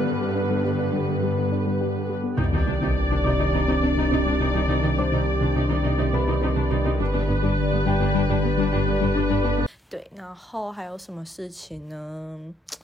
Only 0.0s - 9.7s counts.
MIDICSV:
0, 0, Header, 1, 8, 480
1, 0, Start_track
1, 0, Key_signature, -3, "minor"
1, 0, Tempo, 576923
1, 62, Time_signature, 4, 2, 24, 8
1, 8041, End_track
2, 0, Start_track
2, 0, Title_t, "Felt piano"
2, 0, Program_c, 0, 0
2, 0, Control_c, 0, 64, 127
2, 0, Note_on_c, 0, 71, 26
2, 0, Note_on_c, 0, 83, 32
2, 0, Note_on_c, 0, 89, 33
2, 510, Note_off_c, 0, 71, 0
2, 512, Note_off_c, 0, 83, 0
2, 1227, Note_off_c, 0, 89, 0
2, 1975, Note_on_c, 0, 91, 32
2, 1997, Control_c, 0, 64, 0
2, 2121, Control_c, 0, 64, 127
2, 2697, Note_on_c, 0, 86, 31
2, 2699, Note_on_c, 0, 74, 28
2, 3385, Note_off_c, 0, 91, 0
2, 4106, Note_off_c, 0, 86, 0
2, 4107, Note_off_c, 0, 74, 0
2, 4146, Note_on_c, 0, 72, 31
2, 4147, Note_on_c, 0, 86, 33
2, 5106, Note_on_c, 0, 83, 41
2, 5107, Note_on_c, 0, 71, 30
2, 5551, Note_off_c, 0, 72, 0
2, 5551, Note_off_c, 0, 86, 0
2, 5839, Control_c, 0, 64, 0
2, 5958, Control_c, 0, 64, 127
2, 6511, Note_off_c, 0, 71, 0
2, 6511, Note_off_c, 0, 83, 0
2, 6543, Note_on_c, 0, 79, 41
2, 7949, Note_off_c, 0, 79, 0
2, 8041, End_track
3, 0, Start_track
3, 0, Title_t, "Analog synth pad"
3, 0, Program_c, 1, 89
3, 0, Note_on_c, 1, 50, 49
3, 0, Note_on_c, 1, 59, 52
3, 0, Note_on_c, 1, 67, 47
3, 0, Note_on_c, 1, 71, 50
3, 1945, Note_off_c, 1, 67, 0
3, 1946, Note_off_c, 1, 59, 0
3, 1979, Note_off_c, 1, 71, 0
3, 1981, Note_off_c, 1, 50, 0
3, 1981, Note_on_c, 1, 51, 48
3, 1981, Note_on_c, 1, 62, 49
3, 1982, Note_on_c, 1, 60, 52
3, 1984, Note_on_c, 1, 67, 52
3, 5788, Note_off_c, 1, 51, 0
3, 5788, Note_off_c, 1, 60, 0
3, 5788, Note_off_c, 1, 62, 0
3, 5790, Note_off_c, 1, 67, 0
3, 5815, Note_on_c, 1, 62, 52
3, 5815, Note_on_c, 1, 74, 54
3, 5816, Note_on_c, 1, 50, 52
3, 5819, Note_on_c, 1, 67, 54
3, 8041, Note_off_c, 1, 50, 0
3, 8041, Note_off_c, 1, 62, 0
3, 8041, Note_off_c, 1, 67, 0
3, 8041, Note_off_c, 1, 74, 0
3, 8041, End_track
4, 0, Start_track
4, 0, Title_t, "Viola section"
4, 0, Program_c, 2, 48
4, 0, Note_on_c, 2, 50, 49
4, 0, Note_on_c, 2, 71, 44
4, 1781, Note_off_c, 2, 50, 0
4, 1784, Note_off_c, 2, 71, 0
4, 1979, Note_on_c, 2, 74, 44
4, 1981, Note_on_c, 2, 63, 46
4, 2029, Note_off_c, 2, 63, 0
4, 2104, Note_on_c, 2, 63, 36
4, 2151, Note_off_c, 2, 63, 0
4, 2222, Note_on_c, 2, 62, 34
4, 2270, Note_off_c, 2, 62, 0
4, 2342, Note_on_c, 2, 63, 48
4, 2390, Note_off_c, 2, 63, 0
4, 2584, Note_on_c, 2, 62, 36
4, 2631, Note_off_c, 2, 62, 0
4, 2702, Note_on_c, 2, 63, 42
4, 2750, Note_off_c, 2, 63, 0
4, 2817, Note_on_c, 2, 63, 34
4, 2866, Note_off_c, 2, 63, 0
4, 2944, Note_on_c, 2, 63, 46
4, 2991, Note_off_c, 2, 63, 0
4, 3063, Note_on_c, 2, 63, 34
4, 3110, Note_off_c, 2, 63, 0
4, 3185, Note_on_c, 2, 62, 37
4, 3232, Note_off_c, 2, 62, 0
4, 3309, Note_on_c, 2, 63, 57
4, 3355, Note_off_c, 2, 63, 0
4, 3429, Note_on_c, 2, 63, 39
4, 3475, Note_off_c, 2, 63, 0
4, 3553, Note_on_c, 2, 62, 41
4, 3599, Note_off_c, 2, 62, 0
4, 3659, Note_on_c, 2, 63, 48
4, 3708, Note_off_c, 2, 63, 0
4, 3784, Note_on_c, 2, 63, 42
4, 3831, Note_off_c, 2, 63, 0
4, 3901, Note_on_c, 2, 63, 49
4, 3949, Note_off_c, 2, 63, 0
4, 4016, Note_on_c, 2, 63, 35
4, 4065, Note_off_c, 2, 63, 0
4, 4140, Note_on_c, 2, 62, 34
4, 4189, Note_off_c, 2, 62, 0
4, 4256, Note_on_c, 2, 63, 47
4, 4305, Note_off_c, 2, 63, 0
4, 4502, Note_on_c, 2, 62, 33
4, 4550, Note_off_c, 2, 62, 0
4, 4622, Note_on_c, 2, 63, 44
4, 4670, Note_off_c, 2, 63, 0
4, 4737, Note_on_c, 2, 63, 38
4, 4786, Note_off_c, 2, 63, 0
4, 4855, Note_on_c, 2, 63, 50
4, 4905, Note_off_c, 2, 63, 0
4, 4977, Note_on_c, 2, 63, 31
4, 5026, Note_off_c, 2, 63, 0
4, 5105, Note_on_c, 2, 62, 37
4, 5152, Note_off_c, 2, 62, 0
4, 5219, Note_on_c, 2, 63, 50
4, 5268, Note_off_c, 2, 63, 0
4, 5350, Note_on_c, 2, 63, 37
4, 5396, Note_off_c, 2, 63, 0
4, 5455, Note_on_c, 2, 62, 37
4, 5504, Note_off_c, 2, 62, 0
4, 5580, Note_on_c, 2, 63, 46
4, 5628, Note_off_c, 2, 63, 0
4, 5701, Note_on_c, 2, 63, 40
4, 5749, Note_off_c, 2, 63, 0
4, 5787, Note_off_c, 2, 74, 0
4, 5826, Note_on_c, 2, 71, 49
4, 5828, Note_on_c, 2, 62, 46
4, 5875, Note_off_c, 2, 62, 0
4, 5935, Note_on_c, 2, 62, 36
4, 5984, Note_off_c, 2, 62, 0
4, 6055, Note_on_c, 2, 59, 30
4, 6104, Note_off_c, 2, 59, 0
4, 6182, Note_on_c, 2, 62, 53
4, 6230, Note_off_c, 2, 62, 0
4, 6426, Note_on_c, 2, 59, 37
4, 6474, Note_off_c, 2, 59, 0
4, 6547, Note_on_c, 2, 62, 41
4, 6594, Note_off_c, 2, 62, 0
4, 6667, Note_on_c, 2, 62, 35
4, 6714, Note_off_c, 2, 62, 0
4, 6778, Note_on_c, 2, 62, 54
4, 6827, Note_off_c, 2, 62, 0
4, 6904, Note_on_c, 2, 62, 42
4, 6951, Note_off_c, 2, 62, 0
4, 7020, Note_on_c, 2, 59, 39
4, 7068, Note_off_c, 2, 59, 0
4, 7146, Note_on_c, 2, 62, 60
4, 7193, Note_off_c, 2, 62, 0
4, 7261, Note_on_c, 2, 62, 42
4, 7309, Note_off_c, 2, 62, 0
4, 7386, Note_on_c, 2, 59, 38
4, 7434, Note_off_c, 2, 59, 0
4, 7498, Note_on_c, 2, 62, 46
4, 7547, Note_off_c, 2, 62, 0
4, 7625, Note_on_c, 2, 62, 39
4, 7673, Note_off_c, 2, 62, 0
4, 7743, Note_on_c, 2, 62, 46
4, 7791, Note_off_c, 2, 62, 0
4, 7851, Note_on_c, 2, 62, 40
4, 7901, Note_off_c, 2, 62, 0
4, 7968, Note_on_c, 2, 59, 38
4, 8018, Note_off_c, 2, 59, 0
4, 8041, Note_off_c, 2, 71, 0
4, 8041, End_track
5, 0, Start_track
5, 0, Title_t, "Synth arpeggio sound"
5, 0, Program_c, 3, 84
5, 59, Note_on_c, 3, 55, 62
5, 132, Note_off_c, 3, 55, 0
5, 175, Note_on_c, 3, 67, 48
5, 249, Note_off_c, 3, 67, 0
5, 296, Note_on_c, 3, 62, 44
5, 370, Note_off_c, 3, 62, 0
5, 416, Note_on_c, 3, 55, 70
5, 490, Note_off_c, 3, 55, 0
5, 537, Note_on_c, 3, 67, 42
5, 611, Note_off_c, 3, 67, 0
5, 657, Note_on_c, 3, 62, 48
5, 730, Note_off_c, 3, 62, 0
5, 773, Note_on_c, 3, 55, 68
5, 847, Note_off_c, 3, 55, 0
5, 904, Note_on_c, 3, 59, 44
5, 976, Note_off_c, 3, 59, 0
5, 1023, Note_on_c, 3, 55, 66
5, 1095, Note_off_c, 3, 55, 0
5, 1149, Note_on_c, 3, 62, 45
5, 1219, Note_off_c, 3, 62, 0
5, 1266, Note_on_c, 3, 62, 49
5, 1337, Note_off_c, 3, 62, 0
5, 1385, Note_on_c, 3, 55, 65
5, 1456, Note_off_c, 3, 55, 0
5, 1505, Note_on_c, 3, 67, 49
5, 1576, Note_off_c, 3, 67, 0
5, 1744, Note_on_c, 3, 55, 67
5, 1815, Note_off_c, 3, 55, 0
5, 1860, Note_on_c, 3, 59, 42
5, 1932, Note_off_c, 3, 59, 0
5, 1974, Note_on_c, 3, 48, 71
5, 2048, Note_off_c, 3, 48, 0
5, 2096, Note_on_c, 3, 51, 51
5, 2169, Note_off_c, 3, 51, 0
5, 2219, Note_on_c, 3, 55, 49
5, 2292, Note_off_c, 3, 55, 0
5, 2341, Note_on_c, 3, 48, 73
5, 2413, Note_off_c, 3, 48, 0
5, 2587, Note_on_c, 3, 51, 46
5, 2657, Note_off_c, 3, 51, 0
5, 2700, Note_on_c, 3, 48, 75
5, 2773, Note_off_c, 3, 48, 0
5, 2824, Note_on_c, 3, 51, 52
5, 2895, Note_off_c, 3, 51, 0
5, 2946, Note_on_c, 3, 48, 70
5, 3017, Note_off_c, 3, 48, 0
5, 3060, Note_on_c, 3, 60, 47
5, 3133, Note_off_c, 3, 60, 0
5, 3181, Note_on_c, 3, 60, 53
5, 3253, Note_off_c, 3, 60, 0
5, 3301, Note_on_c, 3, 48, 74
5, 3373, Note_off_c, 3, 48, 0
5, 3421, Note_on_c, 3, 60, 54
5, 3493, Note_off_c, 3, 60, 0
5, 3544, Note_on_c, 3, 55, 51
5, 3615, Note_off_c, 3, 55, 0
5, 3660, Note_on_c, 3, 48, 64
5, 3733, Note_off_c, 3, 48, 0
5, 3784, Note_on_c, 3, 55, 46
5, 3855, Note_off_c, 3, 55, 0
5, 3898, Note_on_c, 3, 48, 69
5, 3971, Note_off_c, 3, 48, 0
5, 4018, Note_on_c, 3, 51, 53
5, 4091, Note_off_c, 3, 51, 0
5, 4140, Note_on_c, 3, 55, 51
5, 4213, Note_off_c, 3, 55, 0
5, 4258, Note_on_c, 3, 48, 73
5, 4331, Note_off_c, 3, 48, 0
5, 4498, Note_on_c, 3, 51, 43
5, 4571, Note_off_c, 3, 51, 0
5, 4620, Note_on_c, 3, 48, 72
5, 4692, Note_off_c, 3, 48, 0
5, 4736, Note_on_c, 3, 51, 54
5, 4810, Note_off_c, 3, 51, 0
5, 4855, Note_on_c, 3, 48, 70
5, 4929, Note_off_c, 3, 48, 0
5, 4978, Note_on_c, 3, 60, 50
5, 5051, Note_off_c, 3, 60, 0
5, 5099, Note_on_c, 3, 60, 52
5, 5172, Note_off_c, 3, 60, 0
5, 5221, Note_on_c, 3, 48, 71
5, 5293, Note_off_c, 3, 48, 0
5, 5337, Note_on_c, 3, 60, 51
5, 5410, Note_off_c, 3, 60, 0
5, 5464, Note_on_c, 3, 55, 53
5, 5535, Note_off_c, 3, 55, 0
5, 5583, Note_on_c, 3, 48, 67
5, 5655, Note_off_c, 3, 48, 0
5, 5706, Note_on_c, 3, 55, 48
5, 5776, Note_off_c, 3, 55, 0
5, 5823, Note_on_c, 3, 55, 73
5, 5894, Note_off_c, 3, 55, 0
5, 5940, Note_on_c, 3, 59, 49
5, 6012, Note_off_c, 3, 59, 0
5, 6059, Note_on_c, 3, 62, 51
5, 6132, Note_off_c, 3, 62, 0
5, 6178, Note_on_c, 3, 55, 70
5, 6251, Note_off_c, 3, 55, 0
5, 6420, Note_on_c, 3, 59, 49
5, 6493, Note_off_c, 3, 59, 0
5, 6535, Note_on_c, 3, 55, 69
5, 6609, Note_off_c, 3, 55, 0
5, 6655, Note_on_c, 3, 59, 50
5, 6729, Note_off_c, 3, 59, 0
5, 6773, Note_on_c, 3, 55, 70
5, 6848, Note_off_c, 3, 55, 0
5, 6898, Note_on_c, 3, 67, 52
5, 6971, Note_off_c, 3, 67, 0
5, 7015, Note_on_c, 3, 67, 50
5, 7089, Note_off_c, 3, 67, 0
5, 7133, Note_on_c, 3, 55, 71
5, 7208, Note_off_c, 3, 55, 0
5, 7259, Note_on_c, 3, 67, 55
5, 7332, Note_off_c, 3, 67, 0
5, 7373, Note_on_c, 3, 62, 50
5, 7448, Note_off_c, 3, 62, 0
5, 7495, Note_on_c, 3, 55, 72
5, 7569, Note_off_c, 3, 55, 0
5, 7614, Note_on_c, 3, 62, 45
5, 7688, Note_off_c, 3, 62, 0
5, 7738, Note_on_c, 3, 55, 70
5, 7811, Note_off_c, 3, 55, 0
5, 7856, Note_on_c, 3, 59, 54
5, 7930, Note_off_c, 3, 59, 0
5, 7975, Note_on_c, 3, 62, 54
5, 8041, Note_off_c, 3, 62, 0
5, 8041, End_track
6, 0, Start_track
6, 0, Title_t, "Cello section"
6, 0, Program_c, 4, 48
6, 0, Note_on_c, 4, 43, 49
6, 1817, Note_off_c, 4, 43, 0
6, 1982, Note_on_c, 4, 48, 51
6, 2030, Note_off_c, 4, 48, 0
6, 2105, Note_on_c, 4, 48, 34
6, 2152, Note_off_c, 4, 48, 0
6, 2223, Note_on_c, 4, 48, 30
6, 2270, Note_off_c, 4, 48, 0
6, 2345, Note_on_c, 4, 48, 51
6, 2393, Note_off_c, 4, 48, 0
6, 2580, Note_on_c, 4, 48, 38
6, 2629, Note_off_c, 4, 48, 0
6, 2703, Note_on_c, 4, 48, 49
6, 2751, Note_off_c, 4, 48, 0
6, 2825, Note_on_c, 4, 48, 35
6, 2872, Note_off_c, 4, 48, 0
6, 2944, Note_on_c, 4, 48, 50
6, 2991, Note_off_c, 4, 48, 0
6, 3065, Note_on_c, 4, 48, 33
6, 3112, Note_off_c, 4, 48, 0
6, 3187, Note_on_c, 4, 48, 35
6, 3234, Note_off_c, 4, 48, 0
6, 3304, Note_on_c, 4, 48, 55
6, 3352, Note_off_c, 4, 48, 0
6, 3428, Note_on_c, 4, 48, 36
6, 3475, Note_off_c, 4, 48, 0
6, 3546, Note_on_c, 4, 48, 37
6, 3593, Note_off_c, 4, 48, 0
6, 3665, Note_on_c, 4, 48, 49
6, 3713, Note_off_c, 4, 48, 0
6, 3788, Note_on_c, 4, 48, 32
6, 3835, Note_off_c, 4, 48, 0
6, 3904, Note_on_c, 4, 48, 52
6, 3952, Note_off_c, 4, 48, 0
6, 4028, Note_on_c, 4, 48, 35
6, 4075, Note_off_c, 4, 48, 0
6, 4147, Note_on_c, 4, 48, 35
6, 4194, Note_off_c, 4, 48, 0
6, 4268, Note_on_c, 4, 48, 52
6, 4315, Note_off_c, 4, 48, 0
6, 4507, Note_on_c, 4, 48, 36
6, 4554, Note_off_c, 4, 48, 0
6, 4623, Note_on_c, 4, 48, 57
6, 4671, Note_off_c, 4, 48, 0
6, 4747, Note_on_c, 4, 48, 39
6, 4794, Note_off_c, 4, 48, 0
6, 4863, Note_on_c, 4, 48, 56
6, 4911, Note_off_c, 4, 48, 0
6, 4984, Note_on_c, 4, 48, 37
6, 5032, Note_off_c, 4, 48, 0
6, 5099, Note_on_c, 4, 48, 35
6, 5148, Note_off_c, 4, 48, 0
6, 5219, Note_on_c, 4, 48, 55
6, 5267, Note_off_c, 4, 48, 0
6, 5340, Note_on_c, 4, 48, 37
6, 5389, Note_off_c, 4, 48, 0
6, 5459, Note_on_c, 4, 48, 41
6, 5508, Note_off_c, 4, 48, 0
6, 5580, Note_on_c, 4, 48, 49
6, 5628, Note_off_c, 4, 48, 0
6, 5704, Note_on_c, 4, 48, 34
6, 5752, Note_off_c, 4, 48, 0
6, 5823, Note_on_c, 4, 43, 52
6, 5871, Note_off_c, 4, 43, 0
6, 5944, Note_on_c, 4, 43, 36
6, 5992, Note_off_c, 4, 43, 0
6, 6062, Note_on_c, 4, 43, 37
6, 6110, Note_off_c, 4, 43, 0
6, 6181, Note_on_c, 4, 43, 58
6, 6229, Note_off_c, 4, 43, 0
6, 6427, Note_on_c, 4, 43, 39
6, 6474, Note_off_c, 4, 43, 0
6, 6545, Note_on_c, 4, 43, 55
6, 6592, Note_off_c, 4, 43, 0
6, 6660, Note_on_c, 4, 43, 38
6, 6708, Note_off_c, 4, 43, 0
6, 6786, Note_on_c, 4, 43, 55
6, 6833, Note_off_c, 4, 43, 0
6, 6904, Note_on_c, 4, 43, 40
6, 6951, Note_off_c, 4, 43, 0
6, 7022, Note_on_c, 4, 43, 38
6, 7070, Note_off_c, 4, 43, 0
6, 7150, Note_on_c, 4, 43, 55
6, 7196, Note_off_c, 4, 43, 0
6, 7270, Note_on_c, 4, 43, 37
6, 7316, Note_off_c, 4, 43, 0
6, 7391, Note_on_c, 4, 43, 41
6, 7437, Note_off_c, 4, 43, 0
6, 7511, Note_on_c, 4, 43, 52
6, 7558, Note_off_c, 4, 43, 0
6, 7631, Note_on_c, 4, 43, 35
6, 7677, Note_off_c, 4, 43, 0
6, 7745, Note_on_c, 4, 43, 51
6, 7792, Note_off_c, 4, 43, 0
6, 7870, Note_on_c, 4, 43, 41
6, 7916, Note_off_c, 4, 43, 0
6, 7986, Note_on_c, 4, 43, 36
6, 8033, Note_off_c, 4, 43, 0
6, 8041, End_track
7, 0, Start_track
7, 0, Title_t, "Sub bass"
7, 0, Program_c, 5, 38
7, 1981, Note_on_c, 5, 36, 60
7, 5825, Note_on_c, 5, 31, 58
7, 5837, Note_off_c, 5, 36, 0
7, 8041, Note_off_c, 5, 31, 0
7, 8041, End_track
8, 0, Start_track
8, 0, Title_t, "Sub drop"
8, 0, Program_c, 6, 103
8, 1982, Note_on_c, 6, 60, 46
8, 3902, Note_off_c, 6, 60, 0
8, 8041, End_track
0, 0, End_of_file